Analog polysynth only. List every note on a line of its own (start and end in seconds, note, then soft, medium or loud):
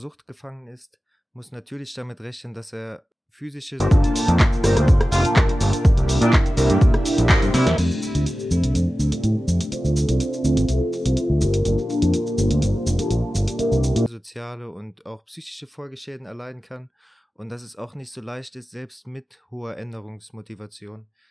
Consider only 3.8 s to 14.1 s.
3.90 4.61 A#3 medium
3.90 4.61 D4 medium
3.90 4.61 F4 medium
3.90 4.61 A5 loud
4.63 5.21 A#3 medium
4.63 5.22 D4 medium
4.63 5.22 F4 medium
4.63 5.22 C5 loud
5.24 5.81 A#3 medium
5.24 5.82 D4 medium
5.24 5.82 F4 medium
5.24 5.82 A5 medium
5.84 6.54 A#3 medium
5.84 6.54 D4 medium
5.84 6.55 E4 medium
5.84 6.55 G4 medium
6.56 7.75 A#3 loud
6.56 7.75 D4 medium
6.56 7.76 E4 medium
6.56 7.76 G4 loud
7.78 8.48 A3 medium
7.78 8.48 C4 medium
7.78 8.48 D4 medium
7.78 8.49 G4 loud
8.50 9.08 A3 medium
8.50 9.09 C4 medium
8.50 9.09 D4 medium
8.50 9.09 C5 medium
9.11 9.69 A3 medium
9.11 9.69 C4 medium
9.11 9.69 D4 medium
9.11 9.69 G4 medium
9.71 10.41 C4 medium
9.71 10.42 F4 medium
9.71 10.42 A4 medium
9.71 10.41 E5 medium
10.44 11.39 C4 medium
10.44 11.40 F4 medium
10.44 11.40 A4 loud
10.44 11.40 E5 medium
11.65 12.35 A#3 medium
11.65 12.35 D4 medium
11.65 12.35 F4 medium
11.65 12.36 A5 loud
12.37 12.96 A#3 medium
12.37 12.96 D4 medium
12.37 12.96 F4 medium
12.37 12.96 C5 medium
12.98 13.56 A#3 medium
12.98 13.56 D4 medium
12.98 13.56 F4 medium
12.98 13.57 A5 medium
13.58 14.06 A#3 medium
13.58 14.06 D4 medium
13.58 14.06 E4 medium
13.58 14.06 G4 medium